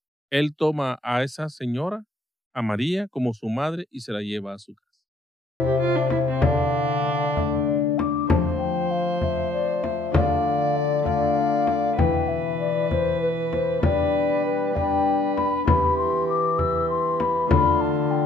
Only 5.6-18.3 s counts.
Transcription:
Already playing: C3 C4 E4 E5
5.65 G4
5.80 F4
5.96 D4
6.10 E4, frame drum
6.29 C4
6.42 D3 D4 F5, frame drum
7.35 A3 D4 E5, frame drum
7.67 D5
7.99 D6, frame drum
8.27 F3 A3 C4 C5 A5, frame drum
8.59 G5
8.91 F5
9.22 E5, frame drum
9.53 D5
9.83 E5, frame drum
10.10 D3 A3 D4 F4
10.14 D3 D5 F5, frame drum
10.77 D5
11.02 A3 D4 F4 D5 F5, frame drum
11.67 frame drum
11.96 B2 E3 E4 B4 G5, frame drum
12.28 E5
12.60 D5
12.91 C5, frame drum
13.22 B4
13.53 C5, frame drum
13.80 G3 B3 D4 B4 D5, frame drum
14.46 B4
14.72 B3 D4 B4 G5
14.76 frame drum
15.36 B5, frame drum
15.64 E3 B3 E4 G4 B5, frame drum
15.98 C6
16.29 D6
16.57 G4 E6, frame drum
16.90 C6
17.20 B5, frame drum
17.47 D3 A3 D4 F4 B5
17.51 D3, frame drum
17.81 A5
18.11 G5

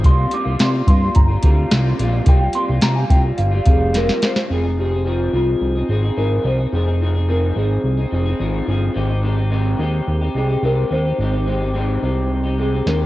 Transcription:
0.03 C2 C3 G3 A#3 F4 C6, kick, closed hi-hat
0.31 C3 G3 A#3 F4 D6, closed hi-hat
0.44 C2 G3 A#3 F4
0.59 C3 G3 A#3 F4 C6, snare, closed hi-hat
0.72 G3 A#3 F4
0.87 G2 C3 G3 A#3 F4 C6, kick, closed hi-hat
1.00 G3 A#3 F4
1.15 G1 A#5, kick, closed hi-hat
1.28 G3 A#3 F4
1.42 D2 C3 G3 A#3 F4, kick, closed hi-hat
1.70 C2 C3 G3 A#3 F4, snare, closed hi-hat
1.98 A#1 C3 G3 A#3 F4, closed hi-hat
2.26 C2 C3 G3 A#3 F4 G5, kick, closed hi-hat
2.41 G3 A#3 F4
2.53 C3 G3 A#3 C6, closed hi-hat
2.58 F4
2.68 C2 G3 A#3 F4
2.82 C3 G3 A#3 F4 A#5, snare, closed hi-hat
2.95 G3 A#3 F4 G#5
3.08 C2 C3 G3 A#3 F4 G5, kick, closed hi-hat
3.23 G3 A#3 F4
3.37 G1 F5, closed hi-hat
3.51 G3 A#3 F4
3.65 F1 C3 G3 A#3 F4, kick, closed hi-hat
3.70 G#4
3.93 C3 G3 A#3 F4 A#4, snare, closed hi-hat
4.09 snare
4.22 C3 G3 A#3 F4 C5, snare, closed hi-hat
4.36 snare
4.49 F1 F3 C4 D#4 G#4
4.63 C4 D#4 G#4
4.78 F3 C4 D#4 G4 G#4
4.91 C4 D#4 G#4
5.05 F3 C4 D#4 F4 G#4
5.33 C2 F3 C4 D#4 F4 G#4
5.61 C2
5.75 C4 D#4 G#4
5.89 G#1 F3 C4 D#4 G#4
6.03 C4 D#4 G#4
6.17 G#1 F3 C4 D#4 G#4 A#4
6.44 C2 F3 C4 D#4 G#4 C5
6.58 C4 D#4 G#4
6.72 F1 F3 C4 D#4 G#4
6.86 C4 D#4 G#4
7.01 F3 C4 D#4 G#4
7.14 C4 D#4 G#4
7.28 F3 C4 D#4 G#4 A#4
7.56 G#1 F3 C4 D#4 G#4
7.84 C2
7.97 C4 D#4 G#4
8.11 F1 F3 C4 D#4 G#4
8.25 C4 D#4 G#4
8.39 G#1 F3 C4 D#4 G#4
8.66 G1 F3 C4 D#4 G#4
8.94 G#1 G#3 C4 D#4 G4
9.08 C4 D#4 G4
9.22 G#3 C4 D#4 G4
9.37 C4 D#4 G4
9.50 G#3 C4 D#4 G4
9.78 D#2 G#3 C4 D#4 G4
10.07 D#2
10.21 C4 D#4 G4
10.35 C2 G#3 C4 D#4 G4 G#4
10.49 C4 D#4 G4
10.62 C2 G#3 C4 D#4 G4 A#4
10.91 D#2 G#3 C4 D#4 G4 C5
11.05 C4 D#4 G4
11.19 G#1 G#3 C4 D#4 G4
11.33 C4 D#4 G4
11.46 G#3 C4 D#4 G4
11.60 C4 D#4 G4
11.74 G#3 C4 D#4 G4
12.01 C2 G#3 C4 D#4 G4
12.43 C4 D#4 G4
12.58 G#3 C4 D#4 G4 G#4
12.73 C4 D#4 G4
12.86 D#2 G#3 C4 D#4 G4 A#4, snare

